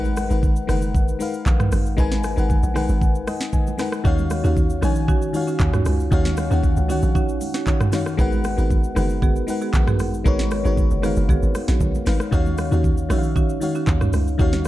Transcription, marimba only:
4.05 4.18 C#4 loud
4.05 4.18 D#4 medium
4.05 4.18 F#4 loud
4.44 4.56 C#4 medium
4.44 4.56 D#4 medium
4.44 4.56 F#4 medium
4.82 4.95 C#4 medium
4.82 4.95 D#4 medium
4.82 4.96 F#4 medium
5.08 5.44 C#4 loud
5.08 5.45 D#4 medium
5.08 5.45 F#4 loud
5.47 5.59 C#4 medium
5.47 5.60 D#4 medium
5.47 5.60 F#4 medium
5.73 5.85 C#4 medium
5.73 5.85 D#4 medium
5.73 5.86 F#4 medium
6.11 6.25 C#4 medium
6.11 6.25 D#4 medium
6.11 6.25 F#4 loud
6.51 6.63 C#4 medium
6.51 6.63 D#4 medium
6.51 6.63 F#4 medium
6.89 7.02 C#4 medium
6.89 7.02 D#4 medium
6.89 7.02 F#4 medium
7.15 7.51 C#4 loud
7.15 7.51 D#4 medium
7.15 7.52 F#4 loud
7.54 7.66 C#4 medium
7.54 7.67 D#4 medium
7.54 7.67 F#4 medium
8.19 8.31 B3 medium
8.19 8.32 F#4 medium
8.19 8.32 G#4 loud
8.58 8.70 B3 medium
8.58 8.70 F#4 medium
8.58 8.70 G#4 medium
8.96 9.09 B3 medium
8.96 9.09 F#4 medium
8.96 9.09 G#4 medium
9.22 9.58 B3 loud
9.22 9.58 F#4 medium
9.22 9.59 G#4 loud
9.61 9.73 B3 medium
9.61 9.73 F#4 medium
9.61 9.74 G#4 medium
9.87 9.99 B3 medium
9.87 9.99 F#4 medium
9.87 9.99 G#4 medium
10.25 10.38 B3 medium
10.25 10.39 F#4 medium
10.25 10.39 G#4 loud
10.65 10.77 B3 medium
10.65 10.77 F#4 medium
10.65 10.77 G#4 medium
11.03 11.16 B3 medium
11.03 11.16 F#4 medium
11.03 11.16 G#4 medium
11.29 11.65 B3 loud
11.29 11.65 F#4 medium
11.29 11.65 G#4 loud
11.68 11.80 B3 medium
11.68 11.80 F#4 medium
11.68 11.80 G#4 medium
12.32 12.45 C#4 medium
12.32 12.45 D#4 medium
12.32 12.46 F#4 loud
12.72 12.84 C#4 medium
12.72 12.84 D#4 medium
12.72 12.84 F#4 medium
13.10 13.23 C#4 medium
13.10 13.23 D#4 medium
13.10 13.23 F#4 medium
13.36 13.72 C#4 loud
13.36 13.72 D#4 medium
13.36 13.72 F#4 loud
13.75 13.87 C#4 medium
13.75 13.87 D#4 medium
13.75 13.87 F#4 medium
14.01 14.13 C#4 medium
14.01 14.13 D#4 medium
14.01 14.13 F#4 medium
14.39 14.52 C#4 medium
14.39 14.52 D#4 medium
14.39 14.53 F#4 loud

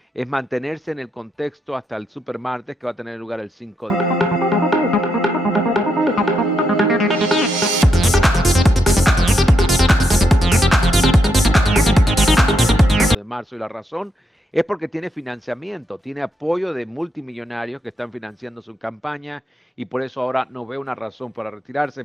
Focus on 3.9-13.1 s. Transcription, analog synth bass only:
7.93 8.00 F1 medium
8.03 8.10 F1 loud
8.14 8.20 F1 loud
8.34 8.41 F1 medium
8.45 8.51 F1 loud
8.55 8.62 F1 loud
8.76 8.82 F1 medium
8.86 8.93 F1 loud
8.97 9.03 F1 medium
9.17 9.24 F1 medium
9.28 9.34 G1 loud
9.38 9.44 F1 medium
9.59 9.65 F1 medium
9.69 9.75 F1 loud
9.79 9.86 F1 medium
10.00 10.07 F1 medium
10.10 10.17 F1 loud
10.21 10.27 F1 loud
10.41 10.48 F1 medium
10.52 10.58 F1 loud
10.62 10.69 F1 medium
10.83 10.89 F1 medium
10.93 11.00 G1 loud
11.03 11.10 F1 medium
11.24 11.31 G#1 medium
11.34 11.41 G#1 loud
11.45 11.51 G#1 medium
11.66 11.72 G#1 medium
11.76 11.82 G#1 loud
11.86 11.93 G#1 loud
12.07 12.13 G#1 medium
12.17 12.24 G#1 loud
12.28 12.34 G#1 medium
12.48 12.55 G#1 medium
12.59 12.65 A#1 medium
12.69 12.75 G#1 medium
12.90 12.96 G#1 medium
13.00 13.06 G#1 loud
13.10 13.15 G#1 medium

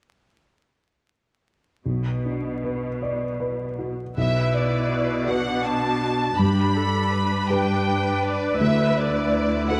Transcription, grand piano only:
1.86 4.13 B1 soft
2.25 2.87 D4 soft
2.64 3.24 B4 soft
3.02 3.63 D5 soft
3.40 4.02 B4 soft
3.79 4.17 F#4 soft
4.17 6.35 B1 soft
5.28 6.35 F#4 soft
5.28 6.35 B4 soft
6.39 8.56 G2 soft
7.50 8.56 G4 soft
7.50 8.56 B4 soft
8.61 9.79 D2 soft
9.70 9.79 F#4 soft
9.70 9.79 A4 soft

